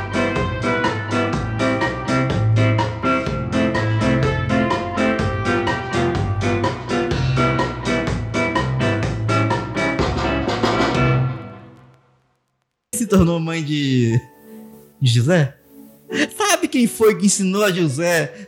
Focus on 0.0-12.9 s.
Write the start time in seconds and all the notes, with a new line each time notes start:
Already playing: G1
0.13 G3 B3 E4 C5, closed hi-hat
0.35 B1, muted clean electric guitar stroke, kick, closed hi-hat
0.62 G3 B3 E4, closed hi-hat
0.66 B4
0.84 G#1 A4, cross-stick, closed hi-hat
1.10 G3 B3 E4 G4, closed hi-hat
1.32 A1, kick, closed hi-hat
1.59 G3 C4 E4, closed hi-hat
1.81 B1, cross-stick, closed hi-hat
2.08 C2 G3 C4 E4, closed hi-hat
2.30 A1, muted clean electric guitar stroke, kick, closed hi-hat
2.56 G3 C4 E4, closed hi-hat
2.78 E1, cross-stick, closed hi-hat
3.03 G3 C4 E4, open hi-hat
3.26 F1, kick, closed hi-hat
3.52 A3 C4 E4, closed hi-hat
3.74 A1 E4, cross-stick, closed hi-hat
4.01 C2 A3 C4 E4, closed hi-hat
4.23 F1 A4, kick, closed hi-hat
4.49 A3 C4 E4 F4, closed hi-hat
4.70 F#1, cross-stick, closed hi-hat
4.97 A3 C4 E4 G4, closed hi-hat
5.18 G1, kick, closed hi-hat
5.45 G3 B3 F4, closed hi-hat
5.67 E1, cross-stick, closed hi-hat
5.92 F1 G3 B3 F4, closed hi-hat
6.15 G1, muted clean electric guitar stroke, kick, closed hi-hat
6.41 G3 B3 F4, closed hi-hat
6.62 B1, cross-stick, closed hi-hat
6.89 G3 B3 F4, closed hi-hat
7.11 C2, kick, crash
7.36 G3 B3 E4, closed hi-hat
7.58 B1, cross-stick, closed hi-hat
7.85 G3 B3 E4, closed hi-hat
8.07 E2, muted clean electric guitar stroke, kick, closed hi-hat
8.34 G3 B3 E4, closed hi-hat
8.55 C2, cross-stick, closed hi-hat
8.80 G#1 G3 B3 E4, closed hi-hat
9.02 A1, kick, closed hi-hat
9.29 G3 C#4 E4, closed hi-hat
9.50 B1, cross-stick, closed hi-hat
9.75 G3 C#4 E4, closed hi-hat
9.99 C#2, muted clean electric guitar stroke, kick, snare
10.16 snare
10.23 G3 C#4 E4
10.47 A1, snare
10.63 snare
10.72 B1 G3 C#4 E4
10.79 snare
10.94 C2 G3 B3 E4, kick, ride bell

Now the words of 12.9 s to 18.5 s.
se tornou mãe de de José? Sabe quem foi que ensinou a José